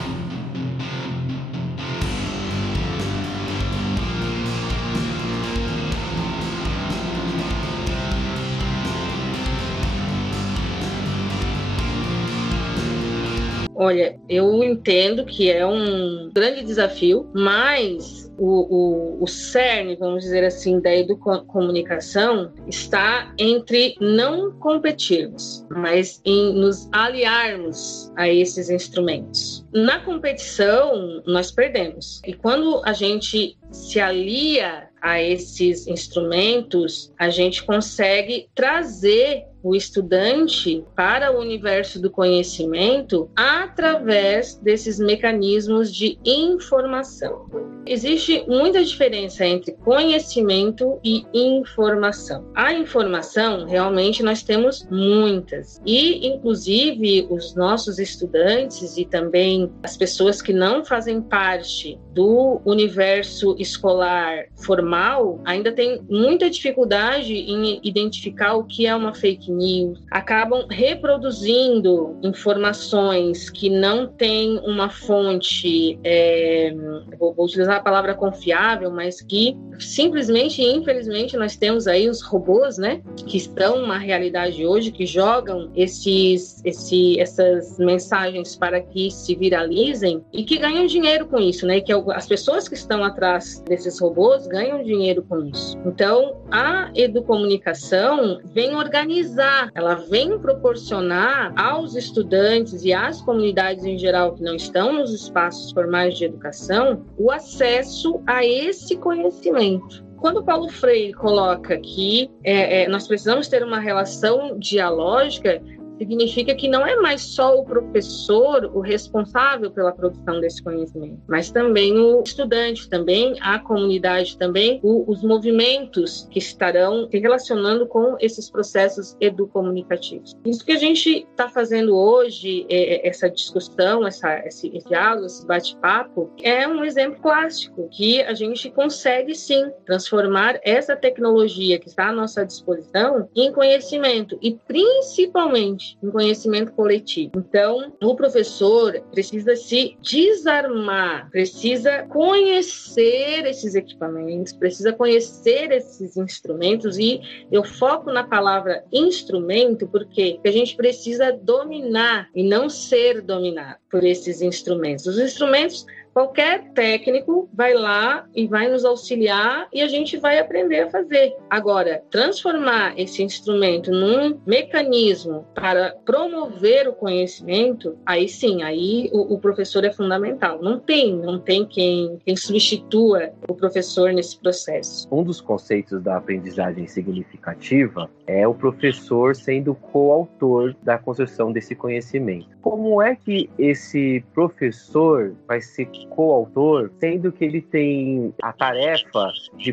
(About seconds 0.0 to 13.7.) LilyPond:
<<
  \new Staff \with { instrumentName = "Distorted electric guitar" } { \clef bass \time 4/4 \key g \minor \tempo 4 = 123 <f, c>8 <f, c>8 <f, c>8 <f, c f>8 <f, c>8 <f, c>8 <f, c>8 <f, c f>8 | <g, d g>4. <g, d g>4. <g, d g>4 | <bes, f bes>4. <bes, f bes>4. <bes, f bes>4 | <f, c f>4. <f, c f>4. <f, c f>4 |
<c g c'>4. <c g c'>4. <c g c'>4 | <g, d g>4. <g, d g>4. <g, d g>4 | <bes, f bes>4. <bes, f bes>4. <bes, f bes>4 | }
  \new Staff \with { instrumentName = "Picked electric bass" } { \clef bass \time 4/4 \key g \minor r1 | g,,8 g,,8 g,,8 f,8 g,,8 g,,8 g,,8 g,,8 | bes,,8 bes,,8 bes,,4 ees,8 bes,,8 bes,8 aes,,8 | a,,8 a,,8 a,,8 g,8 a,,8 a,,8 a,,8 d,8 |
c,8 c,8 c,4 f,8 c,8 c8 f,,8 | g,,8 g,,8 g,,8 f,8 g,,8 g,,8 g,,8 g,,8 | bes,,8 bes,,8 bes,,4 ees,8 bes,,8 bes,8 g,,8 | }
  \new DrumStaff \with { instrumentName = "Drums" } \drummode { \time 4/4 r4 r4 r4 r4 | <cymc bd>8 cymc8 cymc8 <cymc bd>8 <cymc sn>8 cymc8 cymc16 bd16 cymc8 | <cymc bd>8 cymc8 cymc8 <cymc bd>8 <cymc sn>8 cymc16 sn16 cymc16 bd16 cymc8 | <cymc bd>8 cymc8 cymc8 <cymc bd>8 <cymc sn>8 cymc16 sn16 cymc16 bd16 cymc8 |
<cymc bd>8 <cymc bd>8 cymc8 <cymc bd>8 <cymc sn>8 cymc8 cymc16 bd16 cymc8 | <cymc bd>8 cymc8 cymc8 <cymc bd>8 <cymc sn>8 cymc8 cymc16 bd16 cymc8 | <cymc bd>8 cymc8 cymc8 <cymc bd>8 <cymc sn>8 cymc8 cymc16 bd16 cymc8 | }
>>